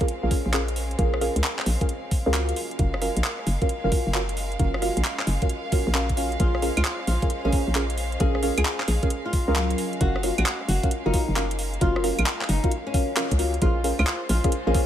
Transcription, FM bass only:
0.23 A#1
0.46 A#1
0.99 A#1
1.36 C#2
1.66 A#1
2.26 C#2
2.79 F#1
3.17 A#1
3.47 F#1
3.84 F#1
4.07 F#1
4.60 F#1
4.97 A#1
5.27 F#1
5.87 A#1
6.40 A#1
6.77 C#2
7.07 A#1
7.45 A#1
7.67 A#1
8.20 A#1
8.58 C#2
8.88 A#1
9.48 C#2
10.01 F#1
10.38 A#1
10.68 F#1
11.06 F#1
11.28 F#1
11.81 F#1
12.19 A#1
12.49 F#1
13.31 C#2
13.62 A#1
13.99 C#2
14.29 A#1
14.67 A#1

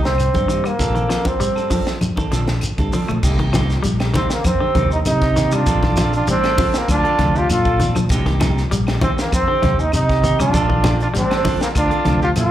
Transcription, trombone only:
0.05 C4
0.66 A#3
1.27 C4
4.15 C4
4.32 A#3
4.46 C4
4.92 D#4
5.07 D#4
5.55 D4
6.16 D4
6.30 C4
6.78 A#3
6.91 D4
7.37 F4
7.52 F4
9.02 C4
9.20 A#3
9.35 C4
9.80 D#4
9.94 D#4
10.41 D4
11.02 D4
11.17 C4
11.63 A#3
11.77 D4
12.24 F4
12.38 F4

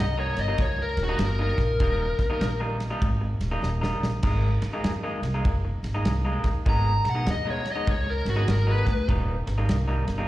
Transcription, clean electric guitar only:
0.17 D#3 G3 A#3 D#4
0.37 muted clean electric guitar stroke
0.48 D#3 G3 A#3 D#4
0.78 muted clean electric guitar stroke
1.09 D#3 G3 A#3 D#4
1.39 D#3 G3 A#3 D#4
1.80 D#3 G3 A#3 D#4
2.19 muted clean electric guitar stroke
2.30 D#3 G3 A#3 D#4
2.60 D#3 G3 A#3 D#4
2.80 muted clean electric guitar stroke
2.90 D#3 G3 A#3 D#4
3.21 muted clean electric guitar stroke
3.51 D#3 G3 A#3 D#4
3.81 D#3 G3 A#3 D#4
4.23 D#3 G#3 A#3 D#4
4.62 muted clean electric guitar stroke
4.73 D#3 G#3 A#3 D#4
5.03 D#3 G#3 A#3 D#4
5.23 muted clean electric guitar stroke
5.34 D#3 G#3 A#3 D#4
5.65 muted clean electric guitar stroke
5.94 D#3 G#3 A#3 D#4
6.25 D#3 G#3 A#3 D#4
6.66 D#3 G#3 B3 D#4
7.05 muted clean electric guitar stroke
7.15 D#3 G#3 B3 D#4
7.45 D#3 G#3 B3 D#4
7.65 muted clean electric guitar stroke
7.75 D#3 G#3 B3 D#4
8.06 muted clean electric guitar stroke
8.36 D#3 G#3 B3 D#4
8.67 D#3 G#3 B3 D#4
9.08 D#3 G3 A#3 D#4
9.47 muted clean electric guitar stroke
9.58 D#3 G3 A#3 D#4
9.88 D#3 G3 A#3 D#4
10.08 muted clean electric guitar stroke
10.18 D#3 G3 A#3 D#4

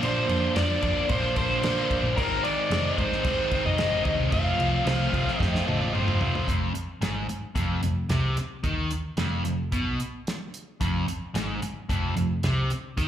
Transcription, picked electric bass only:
0.03 A#2
0.28 F2
0.57 F2
0.83 F2
1.09 A#2
2.03 A#2
2.17 G#1
2.70 F1
2.98 G#2
3.65 F1
3.91 G#1
4.05 D#2
4.18 C2
4.32 F1
4.59 C2
4.86 C2
5.13 C2
5.40 F2
5.67 A1
5.94 G1
6.20 F1
6.48 F1
6.74 muted picked electric bass stroke
7.01 G#1
7.29 muted picked electric bass stroke
7.55 F1
7.82 F1
8.09 C2
8.36 muted picked electric bass stroke
8.63 D#2
8.91 muted picked electric bass stroke
9.17 F1
9.44 F1
9.72 B1
10.81 F1
11.07 muted picked electric bass stroke
11.35 G#1
11.62 muted picked electric bass stroke
11.89 F1
12.16 F1
12.44 C2
12.71 muted picked electric bass stroke
12.97 D#2

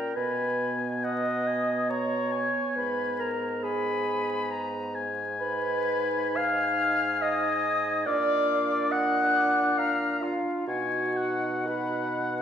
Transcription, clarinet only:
Already playing: A#4
0.16 B4
1.03 D#5
1.90 C#5
2.76 B4
3.19 A#4
3.63 G#4
5.40 B4
6.37 F5
7.22 D#5
8.06 D5
8.92 F#5
9.78 F5
10.22 F4
10.67 F#4
11.67 B4

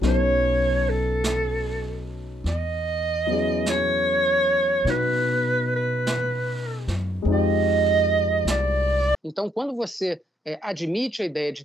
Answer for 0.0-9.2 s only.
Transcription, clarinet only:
0.08 C#5
0.89 A4
2.48 D#5
3.69 C#5
4.90 B4
5.76 B4
7.32 D#5
8.50 D5

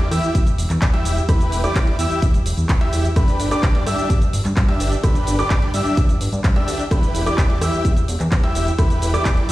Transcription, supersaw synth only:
0.11 E4 G4 E5
0.94 E4 G4 E5
1.29 E4 G4 B4
1.64 E4 G4 D5
1.99 E4 G4 E5
2.81 E4 G4 E5
3.16 D4 G4 B4
3.51 D4 G4 D5
3.86 D4 G4 E5
4.69 D4 G4 E5
5.04 D4 G4 B4
5.39 D4 G4 D5
5.74 D4 G4 E5
6.56 D4 G4 E5
6.91 E4 G4 B4
7.26 E4 G4 D5
7.61 E4 G4 E5
8.43 E4 G4 E5
8.79 E4 G4 B4
9.14 E4 G4 D5

